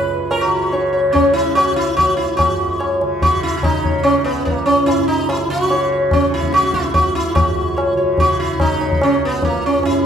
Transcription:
0.00 1.70 C#2 medium
0.00 2.38 F#2 soft
0.00 0.45 C#3 medium
0.00 0.31 B4 medium
0.31 0.42 A#4 medium
0.31 tabla na medium
0.41 1.00 F#4 medium
0.45 1.09 C#3 medium
0.72 0.92 C#5 soft
0.72 tabla tin medium
0.93 1.12 C#5 soft
1.09 3.01 C#3 soft
1.09 1.33 C#4 medium
1.13 1.33 C#5 soft
1.13 tabla na medium
1.13 tabla ge medium
1.34 1.55 E4 medium
1.55 1.76 F#4 medium
1.55 1.75 C#5 soft
1.55 tabla na medium
1.71 4.25 C#2 medium
1.76 1.96 E4 medium
1.97 2.16 F#4 medium
1.97 2.16 C#5 soft
1.97 tabla tin medium
1.97 tabla ge medium
2.17 2.36 E4 medium
2.37 4.87 F#2 medium
2.37 2.96 F#4 medium
2.37 tabla na medium
2.37 tabla ge medium
2.80 2.99 C#5 soft
2.80 tabla na medium
3.01 3.63 C#3 medium
3.01 tabla na medium
3.22 3.43 F#4 medium
3.22 tabla tin medium
3.22 tabla ge medium
3.43 3.56 E4 medium
3.57 3.64 E4 medium
3.63 5.48 C#3 medium
3.63 4.03 D#4 loud
3.63 tabla na medium
3.63 tabla ge medium
3.83 4.03 C#5 soft
3.83 tabla ge soft
4.03 4.24 C#4 medium
4.03 tabla na medium
4.24 6.71 C#2 medium
4.24 4.45 B3 medium
4.24 tabla na medium
4.45 4.65 A#3 medium
4.45 tabla tin medium
4.45 tabla ge medium
4.66 4.86 C#4 medium
4.66 tabla na medium
4.86 7.31 F#2 medium
4.86 5.07 E4 medium
4.86 tabla na medium
5.08 5.29 D#4 medium
5.29 5.50 E4 loud
5.29 tabla na medium
5.48 6.09 C#3 medium
5.48 5.89 F#4 medium
5.71 5.90 C#5 soft
5.71 tabla tin medium
5.92 6.11 C#5 soft
6.09 7.93 C#3 medium
6.09 tabla na medium
6.09 tabla ge medium
6.13 6.34 C#4 medium
6.32 6.53 E4 medium
6.32 tabla te medium
6.42 tabla ge medium
6.53 6.73 F#4 medium
6.53 tabla te medium
6.63 tabla te medium
6.71 9.17 C#2 medium
6.71 6.94 E4 medium
6.71 tabla ke medium
6.84 tabla te medium
6.94 7.15 F#4 medium
6.94 tabla tin medium
6.94 tabla ge medium
7.15 7.35 E4 medium
7.32 9.77 F#2 medium
7.32 7.94 F#4 medium
7.32 tabla na medium
7.32 tabla ge medium
7.76 7.96 C#5 soft
7.76 tabla na medium
7.93 8.55 C#3 medium
7.97 8.17 C#5 soft
8.18 8.39 F#4 medium
8.18 tabla tin medium
8.18 tabla ge medium
8.40 8.61 E4 medium
8.55 10.05 C#3 medium
8.60 9.03 D#4 medium
8.60 tabla na medium
8.60 tabla ge medium
8.81 9.00 C#5 soft
8.81 tabla te medium
8.92 tabla ge medium
9.02 9.24 C#4 medium
9.02 tabla na medium
9.17 10.05 C#2 medium
9.25 9.44 B3 medium
9.42 9.65 A#3 medium
9.42 tabla tin medium
9.42 tabla ge medium
9.66 9.85 C#4 medium
9.77 10.05 F#2 medium
9.83 10.05 E4 medium
9.83 tabla na medium

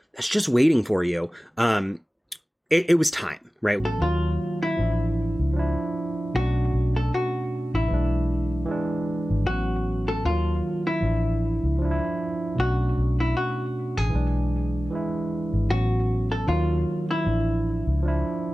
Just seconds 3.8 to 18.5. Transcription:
3.80 3.97 A1 medium
3.80 3.99 A2 medium
3.80 4.01 F#3 medium
3.80 4.02 B3 medium
3.80 4.02 C#4 medium
3.85 4.00 A4 medium
3.98 4.36 D#2 medium
3.98 4.72 D#3 medium
3.98 4.73 A#3 medium
3.98 4.58 F4 medium
3.98 4.74 F4 medium
4.04 4.75 F#3 medium
4.62 6.31 E4 medium
4.77 5.35 A1 loud
4.77 5.51 F3 medium
4.77 5.52 D4 medium
4.83 5.54 E4 medium
5.39 5.75 C#2 medium
5.53 6.28 F3 medium
5.53 6.29 D4 medium
5.59 6.31 E4 medium
6.33 6.70 B1 loud
6.33 7.80 B2 medium
6.33 7.81 A3 medium
6.33 7.82 C#4 medium
6.33 6.92 F#4 medium
6.39 7.83 D4 medium
6.74 7.09 B1 loud
6.96 7.11 A4 medium
7.14 7.70 F#4 medium
7.74 7.89 A1 medium
7.74 9.43 E4 medium
7.88 8.64 B1 medium
7.88 8.62 E3 medium
7.88 8.63 G#3 medium
7.94 8.65 D4 medium
8.66 9.40 E3 medium
8.66 9.41 G#3 medium
8.71 9.43 D4 medium
9.30 9.45 G#1 medium
9.44 10.20 A1 medium
9.44 10.23 A2 medium
9.44 10.24 F#3 medium
9.44 10.03 F#4 medium
9.49 10.25 B3 medium
9.49 10.26 C#4 medium
10.08 10.23 A4 medium
10.24 10.60 D#2 medium
10.24 10.97 D#3 medium
10.24 10.98 A#3 medium
10.24 10.82 F4 medium
10.28 11.00 F#3 medium
10.28 10.99 F4 medium
10.87 12.54 E4 medium
11.01 11.59 A1 loud
11.01 11.74 F3 medium
11.01 11.76 D4 medium
11.06 11.77 E4 medium
11.63 11.99 C#2 medium
11.79 12.52 F3 medium
11.79 12.54 D4 medium
11.85 11.89 E4 medium
11.91 12.59 E4 medium
12.55 12.94 B1 loud
12.55 14.03 B2 medium
12.55 14.04 A3 medium
12.55 14.05 C#4 medium
12.60 14.06 D4 medium
12.60 13.16 F#4 medium
12.97 13.33 B1 medium
13.20 13.35 E4 medium
13.37 13.97 F#4 medium
13.97 14.13 A1 medium
13.97 15.66 G#4 medium
14.10 14.85 E3 medium
14.10 14.86 G#3 medium
14.14 14.88 B1 medium
14.14 14.88 D4 medium
14.90 15.64 E3 medium
14.90 15.65 G#3 medium
14.95 15.66 E4 medium
15.53 15.68 G#1 medium
15.68 16.44 A1 medium
15.68 16.46 A2 medium
15.68 16.47 F#3 medium
15.68 16.48 B3 medium
15.68 16.27 F#4 medium
15.73 16.49 C#4 medium
16.32 16.46 A4 medium
16.47 16.83 D#2 medium
16.47 17.20 D#3 medium
16.47 17.21 A#3 medium
16.47 17.05 F4 medium
16.51 17.23 F#3 medium
16.51 17.22 F4 medium
17.11 18.53 E4 medium
17.24 17.82 A1 medium
17.24 17.98 F3 medium
17.24 17.99 D4 medium
17.30 18.01 E4 medium
17.87 18.22 C#2 medium
18.02 18.53 F3 medium
18.02 18.53 D4 medium
18.08 18.53 E4 medium

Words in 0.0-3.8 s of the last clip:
that's just waiting for you. Um, it, it, was time, right?